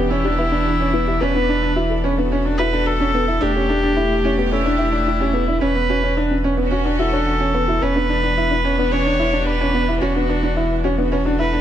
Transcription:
Already playing: E1 E3 B3 G4
0.00 D4 G4
0.10 C#4 E4
0.24 D4 G4
0.38 E4 B4
0.52 D4
0.66 D4
0.80 C#4
0.93 B3 E4
1.07 E4 G4
1.21 E1 C#4 B4
1.35 B3 D4
1.49 D4
1.62 D4
1.76 E4 F#4
1.90 A4
1.95 A4
2.04 C#4 B4
2.18 B3 D4 F#4
2.32 C#4 D4
2.45 D4
2.58 E4 F#4 B4
2.73 D4 A4
2.86 A4 B4
3.00 C#4 D4
3.14 B3 D4
3.28 E4
3.41 E1 A3 D4 E4 G4
3.55 C#4 G4
3.69 D4 A4
3.83 D4
3.96 D4 E4
4.09 G4
4.17 D4
4.25 C#4 E4
4.38 B3 G4
4.51 C#4 E4 A4
4.65 D4
4.78 D4 E4
4.92 D4
5.08 E4
5.20 C#4 G4
5.33 B3 A4
5.47 D4 E4
5.61 E1 E3 C#4 B4
5.75 B3
5.89 C#4 F#4
6.03 C#4 B4
6.12 B3
6.17 D4 C#5
6.31 C#4
6.44 C#4
6.57 B3 F#4
6.62 C#4
6.71 C#4 F#4
6.85 D4 B4
6.99 E4 F#4 A4
7.13 D4 C#5
7.27 F#5
7.40 C#4
7.54 B3 B4
7.68 E4 F#4
7.82 E1 C#4 B4
7.96 B3 D4
8.08 D4
8.23 D4
8.37 E4
8.51 D4
8.64 C#4 B4
8.78 B3 D4 G4
8.92 C#4 D4 C#5
9.06 D4
9.19 E4
9.33 D4
9.47 B4
9.61 C#4 D4
9.74 B3 D4
9.88 E4
10.01 E1 C#4 F#4
10.16 B3 D4
10.29 D4 B4
10.43 D4
10.56 D4 E4
10.84 C#4 F#4
10.98 B3 D4 F#4 A4
11.12 C#4 B4
11.25 D4
11.39 D4 E4 B4
11.53 D4

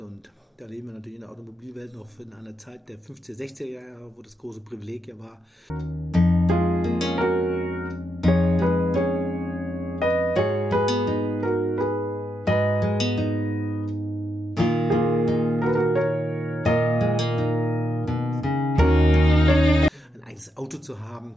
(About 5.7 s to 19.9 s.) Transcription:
Already playing: D#2 D#3 C#4 F#4
6.14 F2 D#4
6.49 G#3 F4 G#4
6.84 A#3
7.01 C#4
7.18 F#4 A#4
8.23 F2 D#4
8.28 G#4 C#5
8.59 G#3 G#4 B4
8.94 C#4 G#4 C#5
10.02 B4 D#5
10.36 G#2 F#4 G#4 C#5
10.71 G#3 G#4 B4
10.88 B3
11.07 D#4
11.43 F#4 A#4
11.78 G#4 B4
12.47 G#2 F#4 B4 D#5
12.82 G#3
13.00 B3
13.17 D#4
14.57 A#2 D#3 A#3 D#4 F4
14.90 A#3 F4 G#4
15.28 D#4
15.62 F#4 A#4
15.67 B4
15.75 F#4 A#4
15.95 A#4 C#5
16.65 A#2 F4 A#4 D#5
17.01 G#3
17.19 A#3
17.38 D#4
18.07 B2
18.43 C#3
18.78 D#2 D#3 C#4 D#4 F#4 A#4
19.14 C#4
19.48 C#4 D#4 C#5
19.83 F#4 D#5

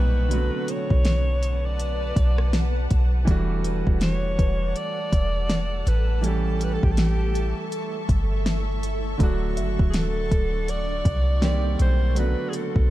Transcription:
Already playing: B1 A#2 G3 C4 D#4 G4 B4
0.29 D3 F#3 A3 B4 F#5 A5, closed hi-hat
0.33 B3 F#4
0.68 C#5, closed hi-hat
0.90 B1, kick
1.05 snare, closed hi-hat
1.43 closed hi-hat
1.66 D5
1.79 closed hi-hat
2.16 B1, kick, closed hi-hat
2.38 cross-stick
2.53 snare, closed hi-hat
2.91 B1, kick, closed hi-hat
3.25 E1 E3 G3 A3 A4 F#5 A5, kick, closed hi-hat
3.29 D4 F#4
3.64 closed hi-hat
3.87 E1, kick
4.01 C#5, snare, closed hi-hat
4.38 E1 B4, kick, closed hi-hat
4.76 D5, closed hi-hat
5.12 E1, kick, closed hi-hat
5.50 snare, closed hi-hat
5.87 A1 B4, closed hi-hat
6.21 E3 G3 A3 A4 E5 C#6, closed hi-hat
6.25 C#4 G4
6.61 B4, closed hi-hat
6.74 A4
6.83 A1 G4, kick
6.92 A4
6.97 G4, snare, closed hi-hat
7.35 closed hi-hat
7.72 closed hi-hat
8.09 G1, kick, closed hi-hat
8.46 snare, closed hi-hat
8.83 closed hi-hat
9.18 D1 D3 F#3 A3 D5 F#5, kick, closed hi-hat
9.22 D4 F#4
9.57 F#1 E5, closed hi-hat
9.79 D1, kick
9.90 G#4, closed hi-hat
9.94 A4, snare
10.31 D1, kick, closed hi-hat
10.68 D5, closed hi-hat
11.05 C2, kick, closed hi-hat
11.41 D#3 G3 A#3 C4 G4 D5, snare, closed hi-hat
11.79 B1 C5, closed hi-hat
12.14 C#3 F#3 A3 A4 D5 F#5 B5, closed hi-hat
12.18 D3 B3 F#4 B4
12.49 G#4, closed hi-hat
12.56 A4
12.76 B1, kick

